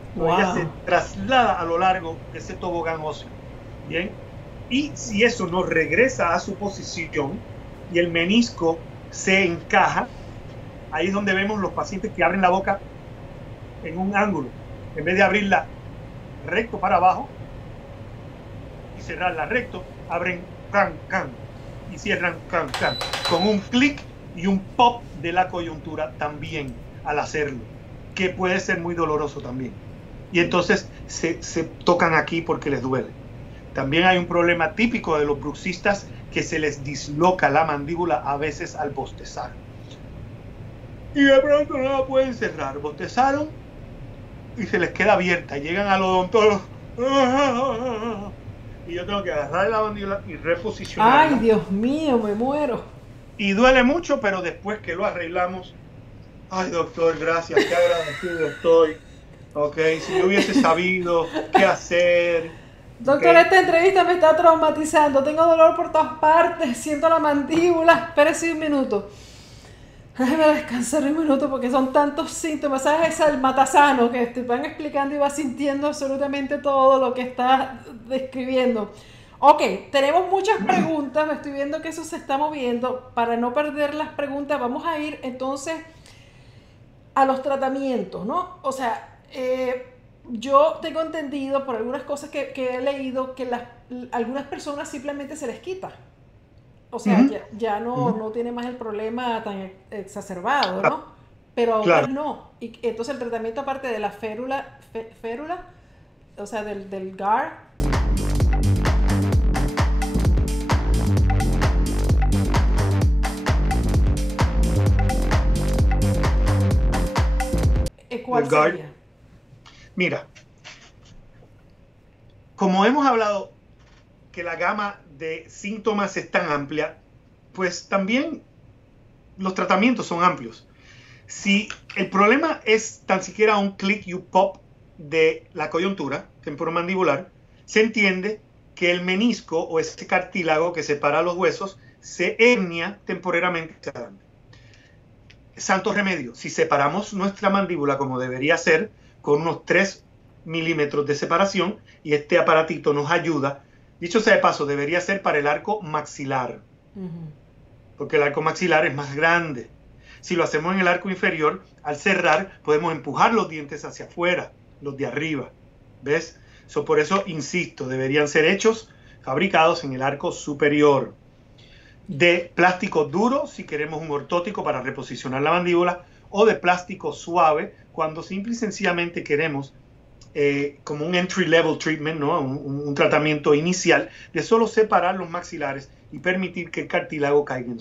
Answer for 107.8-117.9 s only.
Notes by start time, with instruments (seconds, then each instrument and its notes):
Already playing: wobble bass F1, analog synth pad G3 A#3 D4 A4
107.84 snare, closed hi-hat
107.93 kick, snare, clap, closed hi-hat, tambourine
108.17 wobble bass G1, open hi-hat, tambourine
108.30 closed hi-hat
108.35 closed hi-hat
108.40 wobble bass G1, kick, closed hi-hat, tambourine
108.53 high woodblock
108.63 wobble bass G2, snare, open hi-hat, tambourine
108.76 wobble bass G1, snare, closed hi-hat
108.86 kick, snare, clap, closed hi-hat, tambourine
108.99 snare
109.09 wobble bass G2, clap, open hi-hat, tambourine
109.22 snare, closed hi-hat
109.32 wobble bass F1, kick, closed hi-hat, tambourine
109.55 wobble bass F1, clap, open hi-hat, tambourine, high woodblock
109.68 snare, closed hi-hat
109.78 kick, snare, clap, closed hi-hat, tambourine
110.02 open hi-hat, tambourine, high woodblock
110.14 wobble bass A1, closed hi-hat
110.20 closed hi-hat
110.25 wobble bass G1, kick, closed hi-hat, tambourine
110.37 kick, snare
110.48 snare, open hi-hat, tambourine
110.61 snare, closed hi-hat
110.70 wobble bass A1, kick, snare, clap, closed hi-hat, tambourine
110.94 open hi-hat
111.07 wobble bass G2, closed hi-hat
111.17 kick, closed hi-hat, tambourine
111.30 snare, high woodblock
111.40 wobble bass F1, open hi-hat, tambourine, high woodblock
111.53 snare, closed hi-hat
111.62 kick, snare, clap, closed hi-hat, tambourine
111.86 wobble bass G1, open hi-hat, tambourine
111.99 closed hi-hat
112.04 closed hi-hat
112.09 wobble bass G1, kick, closed hi-hat, tambourine
112.22 high woodblock
112.32 wobble bass G2, snare, open hi-hat, tambourine
112.45 wobble bass G1, snare, closed hi-hat
112.55 kick, snare, clap, closed hi-hat, tambourine
112.68 snare
112.78 wobble bass G2, clap, open hi-hat, tambourine
112.91 snare, closed hi-hat
113.01 kick, closed hi-hat, tambourine
113.24 clap, open hi-hat, tambourine, high woodblock
113.37 snare, closed hi-hat
113.47 wobble bass G1, kick, snare, clap, closed hi-hat, tambourine
113.71 wobble bass A#1, open hi-hat, tambourine, high woodblock
113.83 wobble bass G1, closed hi-hat
113.89 closed hi-hat
113.94 wobble bass G1, analog synth pad C5, kick, closed hi-hat, tambourine
114.07 kick, snare
114.17 snare, open hi-hat, tambourine
114.30 snare, closed hi-hat
114.39 wobble bass A1, kick, snare, clap, closed hi-hat, tambourine
114.63 open hi-hat
114.76 wobble bass G2, closed hi-hat
114.86 kick, closed hi-hat, tambourine
114.99 snare, high woodblock
115.09 wobble bass F1, open hi-hat, tambourine, high woodblock
115.22 snare, closed hi-hat
115.32 kick, snare, clap, closed hi-hat, tambourine
115.55 wobble bass G1, open hi-hat, tambourine
115.68 closed hi-hat
115.73 closed hi-hat
115.79 wobble bass G1, kick, closed hi-hat, tambourine
115.91 high woodblock
116.02 wobble bass G2, snare, open hi-hat, tambourine
116.14 wobble bass G1, snare, closed hi-hat
116.24 kick, snare, clap, closed hi-hat, tambourine
116.38 snare
116.47 wobble bass G2, clap, open hi-hat, tambourine
116.60 snare, closed hi-hat
116.71 wobble bass F1, kick, closed hi-hat, tambourine
116.93 wobble bass F1, clap, open hi-hat, tambourine, high woodblock
117.07 snare, closed hi-hat
117.16 kick, snare, clap, closed hi-hat, tambourine
117.40 open hi-hat, tambourine, high woodblock
117.53 wobble bass A1, closed hi-hat
117.58 closed hi-hat
117.63 wobble bass G1, kick, closed hi-hat, tambourine
117.76 kick, snare